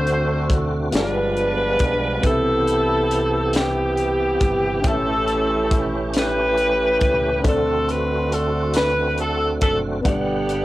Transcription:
Already playing: D2 D3 A3 C4 D4 F#4 A4 C5 D5
0.07 closed hi-hat
0.50 kick, closed hi-hat
0.91 G1 G2 F3 G3 G#3 B3 D4 F4 G4 G#4 D5, closed hi-hat
0.95 B4, snare
1.37 closed hi-hat
1.79 B1, kick, closed hi-hat
2.20 C2 C3 B3 E4 G4, kick, closed hi-hat
2.24 C3 E3 E4 A4 B4 E5
2.68 closed hi-hat
3.11 closed hi-hat
3.53 B3 E4 G4, snare, closed hi-hat
3.97 closed hi-hat
4.41 G1, kick, closed hi-hat
4.81 A1 A2 E3 A3 C#4 E4 G4, kick, closed hi-hat
4.86 C#4 E4 A4 E5
5.28 closed hi-hat
5.71 kick, closed hi-hat
6.13 E4 G4 B4, snare, closed hi-hat
6.57 closed hi-hat
7.01 C#2, kick, closed hi-hat
7.40 D3 A3 C4 D4 F#4
7.44 D2 C4 F#4 A4 D5, kick, closed hi-hat
7.89 B4, closed hi-hat
8.32 A4, closed hi-hat
8.74 B4, snare, closed hi-hat
9.18 A4, closed hi-hat
9.61 F#1 A4, kick, closed hi-hat
10.01 G3 B3 D4 F#5
10.05 G1 G2 D3 B3 D4 G4 D5, kick, closed hi-hat
10.49 closed hi-hat

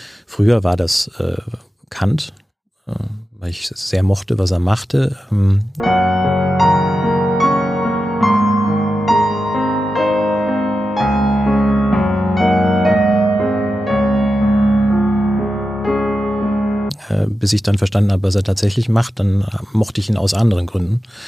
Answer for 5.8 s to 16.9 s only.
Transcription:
5.83 F#2 F#5
6.24 C#3
6.60 D#3 A#5
7.03 A#3
7.40 C#4 C#6
7.85 A#3
8.20 G#2 C6
8.68 D#3
9.08 G#3 A#5
9.54 C4
9.95 D#4 C5
10.47 C4
10.97 C#2 G#5
11.46 G#3 C#4
11.93 F#2
12.37 A#3 D#4 F#5
12.85 G#2 D#5
13.40 G#3 C4
13.87 C#2 C#5
14.41 G#2
14.90 F3
15.39 G#3
15.85 C#4 G#4
16.42 G#3

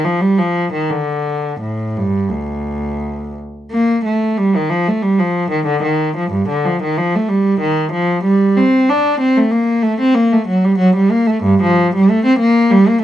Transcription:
0.05 F3
0.20 G3
0.38 F3
0.73 D#3
0.90 D3
1.61 A2
1.97 G2
2.31 D2
3.71 A#3
4.05 A3
4.38 G3
4.55 D#3
4.70 F3
4.88 A3
5.02 G3
5.19 F3
5.51 D#3
5.66 D3
5.83 D#3
6.17 F3
6.31 G2
6.49 D3
6.65 F3
6.83 D#3
6.97 F3
7.15 A3
7.28 G3
7.61 D#3
7.93 F3
8.24 G3
8.57 C4
8.89 D4
9.20 C4
9.37 A3
9.51 A#3
9.83 A3
10.00 C4
10.15 A#3
10.33 A3
10.47 F#3
10.64 G3
10.78 F#3
10.96 G3
11.11 A#3
11.27 A3
11.44 G2
11.63 F3
11.95 G3
12.10 A3
12.25 C4
12.39 A#3
12.70 G3
12.88 A#3

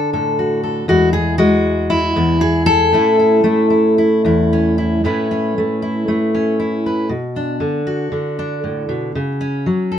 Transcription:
Already playing: D3 D4 A4
0.13 A2 A4
0.39 F#4
0.63 A4
0.88 E2 G#3 E4 F#4
1.13 G#4
1.38 G#3 F#4
1.90 E4
2.16 E2 B3
2.41 G#4
2.66 A4
2.93 A2 A3 C#4 E4
3.19 E4
3.44 A3 E4
3.70 E4
3.98 E4
4.25 E2 E4
4.53 C#4
4.78 E4
5.04 A2 A3 C#4 E4 B4
5.31 C#4
5.58 A3
5.82 E4
6.08 A3
6.35 C#4
6.60 E4
6.86 B4
7.09 B2
7.36 D4
7.60 D3
7.87 F#4
8.12 D3
8.39 D4
8.64 A2
8.89 B2
9.15 C#3
9.41 C#4
9.66 F#3
9.92 A4

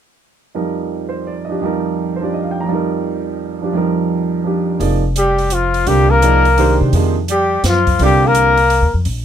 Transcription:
0.55 F2 F3 G3 D#4 A#4
1.09 C5
1.27 D5
1.45 D#5
1.49 F3 D4 G4
1.61 F2 F3 G3 D#4
1.66 A#4
2.16 C5
2.20 F3 D4 G4
2.25 D5
2.34 D#5
2.43 F5
2.51 G5
2.61 F2 A#5
2.67 F3 G3
2.72 D#4 A#4
3.61 F3 D4 G4
3.73 F2 F3 G3 D#4
3.77 A#4
4.44 F3 D4 G4
4.79 F1 F3 A#3 D#4 G#4 D5, open hi-hat
5.16 G3 G4, closed hi-hat
5.39 open hi-hat
5.50 F3 F4, closed hi-hat
5.74 open hi-hat
5.87 C2 D3 G3 C4 F4 G4 A#4, open hi-hat
6.09 A#3 A#4
6.22 F3 A#3 D#4 G#4 D5, closed hi-hat
6.45 open hi-hat
6.58 D#3 G#3 D4 G4 C5, open hi-hat
6.81 C3
6.92 F2 C3 F3 A#3 D#4 G#4, open hi-hat
7.28 G3 G4, closed hi-hat
7.63 F#2 F3, snare, closed hi-hat
7.69 F4
7.87 kick, open hi-hat
7.99 C2 D3 G3 C4 F4 A#4, open hi-hat
8.04 G4
8.26 A#3 A#4
8.35 closed hi-hat
8.57 open hi-hat
8.70 open hi-hat
8.82 D#2
8.94 F2
9.05 A#1, open hi-hat

